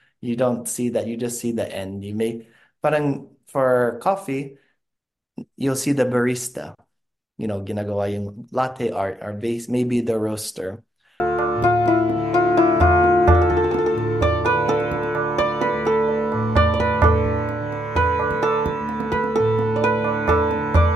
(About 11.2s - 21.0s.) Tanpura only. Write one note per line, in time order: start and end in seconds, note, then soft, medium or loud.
11.20 13.35 D2 medium
11.20 11.55 A2 medium
11.20 12.16 D3 medium
11.55 13.94 A2 medium
12.16 12.76 D3 medium
12.76 14.54 D3 medium
13.35 15.72 D2 medium
13.95 16.33 A2 medium
14.54 15.14 D3 medium
15.14 16.91 D3 medium
15.73 18.80 D2 medium
16.33 17.02 A2 medium
16.91 17.61 D3 medium
17.02 19.39 A2 medium
17.61 18.21 D3 medium
18.21 19.98 D3 medium
18.81 20.95 D2 medium
19.39 20.95 A2 medium
19.98 20.58 D3 medium
20.58 20.95 D3 medium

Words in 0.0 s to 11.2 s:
You don't see that. You just see the end. You may parang for coffee you'll see the barista you know, ginagawa yung latte art or base, maybe the roaster.